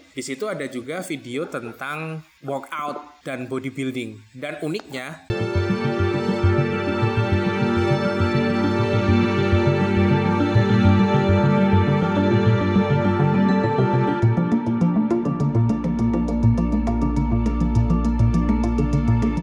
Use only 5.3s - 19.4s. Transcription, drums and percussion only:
14.22 closed hi-hat
14.37 closed hi-hat
14.52 closed hi-hat, percussion blips
14.66 closed hi-hat
14.81 closed hi-hat
15.11 closed hi-hat, percussion blips
15.25 closed hi-hat
15.40 closed hi-hat
15.55 closed hi-hat
15.69 closed hi-hat
15.84 closed hi-hat, percussion blips
15.99 closed hi-hat
16.13 closed hi-hat, percussion blips
16.28 closed hi-hat
16.43 closed hi-hat
16.58 closed hi-hat
16.72 closed hi-hat
16.87 closed hi-hat, percussion blips
17.02 closed hi-hat
17.16 closed hi-hat
17.46 closed hi-hat, percussion blips
17.60 closed hi-hat
17.75 closed hi-hat
17.90 closed hi-hat
18.05 closed hi-hat
18.19 closed hi-hat
18.34 closed hi-hat
18.49 closed hi-hat, percussion blips
18.64 closed hi-hat
18.78 closed hi-hat
18.93 closed hi-hat
19.08 closed hi-hat
19.22 closed hi-hat, percussion blips
19.37 closed hi-hat

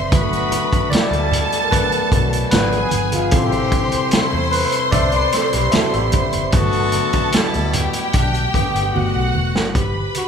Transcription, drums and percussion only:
0.12 kick, closed hi-hat, muted conga
0.33 closed hi-hat
0.52 closed hi-hat, muted conga
0.73 kick, closed hi-hat
0.92 snare, closed hi-hat, high conga
1.13 closed hi-hat
1.31 closed hi-hat, low conga
1.52 closed hi-hat
1.71 kick, closed hi-hat, muted conga
1.92 closed hi-hat
2.12 kick, closed hi-hat, muted conga, low conga
2.33 closed hi-hat
2.51 snare, closed hi-hat, high conga
2.72 closed hi-hat
2.91 closed hi-hat, high conga
3.12 closed hi-hat, high conga
3.31 kick, closed hi-hat, muted conga
3.52 closed hi-hat
3.72 kick, closed hi-hat, muted conga
3.92 closed hi-hat
4.11 snare, closed hi-hat, high conga
4.52 open hi-hat
4.72 closed hi-hat
4.92 kick, closed hi-hat, muted conga, low conga
5.12 closed hi-hat
5.32 snare, closed hi-hat
5.53 closed hi-hat
5.72 snare, closed hi-hat, high conga
5.93 closed hi-hat
6.12 kick, closed hi-hat, high conga
6.33 closed hi-hat, high conga
6.52 kick, closed hi-hat, muted conga
6.73 closed hi-hat
6.92 closed hi-hat, muted conga
7.13 kick, closed hi-hat
7.32 snare, closed hi-hat, high conga
7.54 closed hi-hat
7.73 closed hi-hat, low conga
7.93 closed hi-hat
8.13 kick, closed hi-hat, muted conga
8.34 closed hi-hat
8.54 kick, closed hi-hat, low conga
8.76 closed hi-hat
8.96 high conga
9.35 high conga
9.55 snare, high conga
9.75 kick, closed hi-hat, muted conga
10.15 closed hi-hat, muted conga

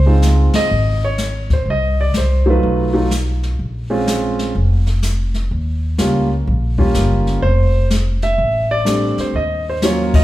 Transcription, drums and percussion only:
0.22 snare, hi-hat pedal
0.54 snare, ride
0.70 brush sweep
1.18 snare, hi-hat pedal
1.50 kick, snare
1.66 brush sweep
2.14 snare, hi-hat pedal
2.62 brush sweep
3.11 snare, hi-hat pedal
3.43 snare
3.60 brush sweep
4.07 snare, hi-hat pedal
4.39 snare
4.55 brush sweep
4.87 snare
5.02 snare, hi-hat pedal
5.34 snare
5.50 brush sweep
5.98 snare, hi-hat pedal
6.47 brush sweep
6.78 kick
6.94 snare, hi-hat pedal
7.27 snare
7.42 brush sweep
7.90 snare, hi-hat pedal
8.22 snare
8.39 brush sweep
8.86 snare, hi-hat pedal
9.18 snare
9.34 brush sweep
9.82 snare, hi-hat pedal
10.14 kick, ride

